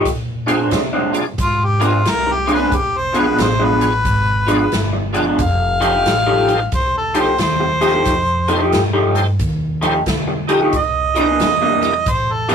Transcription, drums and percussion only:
0.05 kick, closed hi-hat
0.48 closed hi-hat
0.71 snare, closed hi-hat
1.14 closed hi-hat
1.38 kick, closed hi-hat
1.81 closed hi-hat
2.05 snare, closed hi-hat
2.48 closed hi-hat
2.72 kick, closed hi-hat
3.14 closed hi-hat
3.38 snare, closed hi-hat
3.81 closed hi-hat
4.05 kick, closed hi-hat
4.48 closed hi-hat
4.72 snare, closed hi-hat
5.14 closed hi-hat
5.39 kick, closed hi-hat
5.82 closed hi-hat
6.06 snare, closed hi-hat
6.48 closed hi-hat
6.72 kick, closed hi-hat
7.15 closed hi-hat
7.38 snare, closed hi-hat
7.81 closed hi-hat
8.05 kick, closed hi-hat
8.48 closed hi-hat
8.72 snare, closed hi-hat
9.15 closed hi-hat
9.39 kick, closed hi-hat
9.82 closed hi-hat
10.06 kick, snare, closed hi-hat
10.49 closed hi-hat
10.73 kick, closed hi-hat
11.16 closed hi-hat
11.40 snare, closed hi-hat
11.82 closed hi-hat
12.06 kick, closed hi-hat
12.49 closed hi-hat

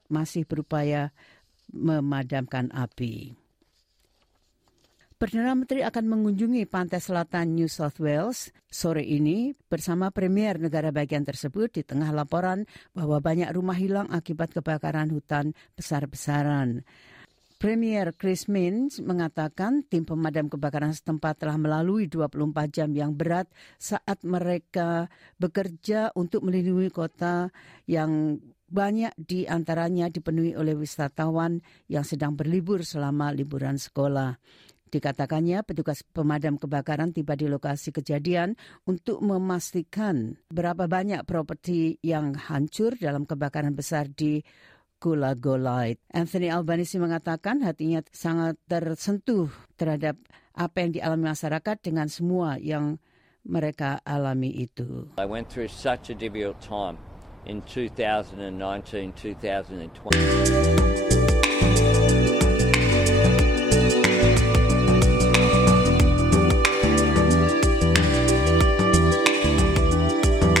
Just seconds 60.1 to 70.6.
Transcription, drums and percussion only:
60.13 finger snap, shaker
60.31 shaker
60.45 shaker
60.64 shaker
60.78 kick, low conga, shaker
60.96 shaker
61.11 shaker
61.28 kick, shaker
61.43 finger snap, shaker
61.61 low conga, shaker
61.76 shaker
61.94 shaker
62.09 shaker
62.27 shaker
62.41 kick, low conga, shaker
62.59 shaker
62.74 finger snap, shaker
62.92 shaker
63.06 shaker
63.24 low conga, shaker
63.39 kick, shaker
63.57 shaker
63.72 shaker
63.90 shaker
64.04 finger snap, low conga, shaker
64.22 shaker
64.37 kick, shaker
64.55 kick, shaker
64.70 shaker
64.88 low conga, shaker
65.02 kick, shaker
65.20 shaker
65.34 finger snap, shaker
65.53 shaker
65.67 low conga, shaker
65.85 shaker
66.00 kick, shaker
66.18 shaker
66.32 low conga, shaker
66.50 kick, shaker
66.65 finger snap, shaker
66.83 shaker
66.98 shaker
67.16 low conga, shaker
67.31 shaker
67.49 shaker
67.63 kick, shaker
67.81 shaker
67.96 finger snap, low conga, shaker
68.14 shaker
68.28 shaker
68.47 shaker
68.61 kick, shaker
68.79 low conga, shaker
68.94 shaker
69.12 shaker
69.26 finger snap, shaker
69.44 shaker
69.58 kick, low conga, shaker
69.76 kick, shaker
69.91 shaker
70.09 shaker
70.23 kick, shaker
70.42 low conga, shaker
70.56 finger snap, shaker

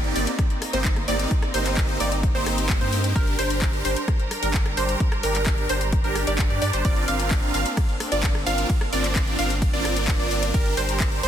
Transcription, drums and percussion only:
0.04 closed hi-hat
0.16 open hi-hat
0.27 closed hi-hat
0.39 kick, cross-stick, closed hi-hat
0.50 closed hi-hat
0.62 cross-stick, open hi-hat
0.73 closed hi-hat
0.85 kick, clap, closed hi-hat
0.96 cross-stick, closed hi-hat
1.08 open hi-hat
1.19 closed hi-hat
1.31 kick, closed hi-hat
1.42 cross-stick, closed hi-hat
1.54 open hi-hat
1.66 clap, closed hi-hat
1.77 kick, clap, closed hi-hat
1.89 closed hi-hat
2.00 open hi-hat
2.12 closed hi-hat
2.23 kick, closed hi-hat
2.35 closed hi-hat
2.46 cross-stick, open hi-hat
2.58 closed hi-hat
2.69 kick, clap, closed hi-hat
2.81 closed hi-hat
2.93 open hi-hat
3.04 closed hi-hat
3.16 kick, closed hi-hat
3.27 closed hi-hat
3.39 open hi-hat
3.50 closed hi-hat
3.62 kick, clap, closed hi-hat
3.73 closed hi-hat
3.85 open hi-hat
3.96 closed hi-hat
4.08 kick, cross-stick, closed hi-hat
4.20 closed hi-hat
4.31 cross-stick, open hi-hat
4.43 closed hi-hat
4.54 kick, clap, closed hi-hat
4.66 cross-stick, closed hi-hat
4.77 open hi-hat
4.89 closed hi-hat
5.00 kick, closed hi-hat
5.12 cross-stick, closed hi-hat
5.23 open hi-hat
5.35 clap, closed hi-hat
5.46 kick, clap, closed hi-hat
5.58 closed hi-hat
5.69 open hi-hat
5.81 closed hi-hat
5.92 kick, closed hi-hat
6.04 closed hi-hat
6.16 cross-stick, open hi-hat
6.27 closed hi-hat
6.39 kick, clap, closed hi-hat
6.50 closed hi-hat
6.62 open hi-hat
6.73 closed hi-hat
6.85 kick, closed hi-hat, ride
6.96 closed hi-hat
7.08 open hi-hat
7.20 closed hi-hat
7.31 kick, clap, closed hi-hat, ride
7.43 closed hi-hat
7.54 open hi-hat
7.66 closed hi-hat
7.77 kick, cross-stick, closed hi-hat, ride
7.89 closed hi-hat
8.00 cross-stick, open hi-hat
8.12 closed hi-hat
8.23 kick, clap, closed hi-hat, ride
8.35 cross-stick, closed hi-hat
8.47 open hi-hat
8.58 closed hi-hat
8.70 kick, closed hi-hat, ride
8.81 cross-stick, closed hi-hat
8.93 open hi-hat
9.04 clap, closed hi-hat
9.16 kick, clap, closed hi-hat, ride
9.27 closed hi-hat
9.39 open hi-hat
9.50 closed hi-hat
9.62 kick, closed hi-hat, ride
9.73 closed hi-hat
9.85 cross-stick, open hi-hat
9.96 closed hi-hat
10.08 kick, clap, closed hi-hat, ride
10.20 closed hi-hat
10.31 open hi-hat
10.43 closed hi-hat
10.54 kick, closed hi-hat, ride
10.66 closed hi-hat
10.77 open hi-hat
10.89 closed hi-hat
11.00 kick, clap, closed hi-hat, ride
11.12 closed hi-hat
11.23 open hi-hat

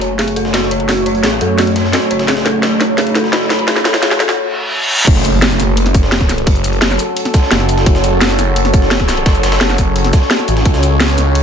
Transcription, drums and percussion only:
0.01 closed hi-hat
0.19 snare, closed hi-hat
0.28 closed hi-hat
0.36 closed hi-hat
0.45 snare
0.54 snare, closed hi-hat
0.62 snare
0.71 closed hi-hat
0.80 closed hi-hat
0.89 snare, closed hi-hat, open hi-hat
0.97 closed hi-hat
1.06 closed hi-hat
1.15 closed hi-hat
1.24 snare, closed hi-hat
1.41 closed hi-hat
1.58 snare, closed hi-hat
1.67 closed hi-hat
1.76 snare, closed hi-hat
1.84 snare
1.93 snare, closed hi-hat
2.02 closed hi-hat
2.11 closed hi-hat
2.19 snare, closed hi-hat
2.28 snare, closed hi-hat
2.37 snare
2.45 snare, closed hi-hat
2.63 snare, closed hi-hat
2.80 snare, closed hi-hat
2.98 snare, closed hi-hat
3.07 closed hi-hat
3.15 snare, closed hi-hat
3.24 snare
3.33 snare, closed hi-hat
3.41 snare
3.50 snare, closed hi-hat
3.59 closed hi-hat
3.68 snare, closed hi-hat
3.76 snare, closed hi-hat
3.85 snare, closed hi-hat
3.94 snare, closed hi-hat
4.03 snare, closed hi-hat
4.11 snare
4.20 snare, closed hi-hat
4.29 snare
5.07 kick, closed hi-hat, crash
5.16 snare, shaker
5.25 closed hi-hat, shaker
5.42 snare, closed hi-hat
5.51 shaker
5.59 snare, closed hi-hat, shaker
5.77 closed hi-hat
5.86 snare, closed hi-hat
5.94 kick, closed hi-hat, shaker
6.03 snare
6.12 snare, closed hi-hat
6.21 kick, snare
6.29 snare, closed hi-hat, shaker
6.38 closed hi-hat
6.47 kick, closed hi-hat, open hi-hat
6.55 closed hi-hat, shaker
6.64 closed hi-hat, shaker
6.73 closed hi-hat
6.82 snare, closed hi-hat
6.91 snare, shaker
6.99 closed hi-hat, shaker
7.16 closed hi-hat
7.25 snare, closed hi-hat
7.34 kick, snare, closed hi-hat, shaker
7.43 snare
7.51 snare, closed hi-hat
7.60 snare, closed hi-hat
7.69 closed hi-hat, shaker
7.78 snare, closed hi-hat
7.86 kick, closed hi-hat
7.95 snare, shaker
8.04 closed hi-hat, shaker
8.21 snare, closed hi-hat
8.30 shaker
8.39 snare, closed hi-hat, shaker
8.56 closed hi-hat
8.65 snare, closed hi-hat
8.74 kick, closed hi-hat, shaker
8.82 snare
8.91 snare, closed hi-hat
9.00 kick, snare
9.08 snare, closed hi-hat, shaker
9.17 closed hi-hat
9.26 kick, snare, closed hi-hat
9.35 closed hi-hat, shaker
9.43 snare, closed hi-hat, shaker
9.52 snare, closed hi-hat
9.61 snare, closed hi-hat
9.70 snare, shaker
9.78 kick, snare, closed hi-hat, shaker
9.96 closed hi-hat
10.04 snare, closed hi-hat
10.13 kick, snare, closed hi-hat, shaker
10.22 snare
10.30 snare, closed hi-hat
10.39 snare
10.48 closed hi-hat, shaker
10.57 snare, closed hi-hat
10.65 kick, closed hi-hat
10.74 snare, shaker
10.83 closed hi-hat, shaker
11.00 snare, closed hi-hat
11.09 shaker
11.18 snare, closed hi-hat, shaker
11.35 closed hi-hat

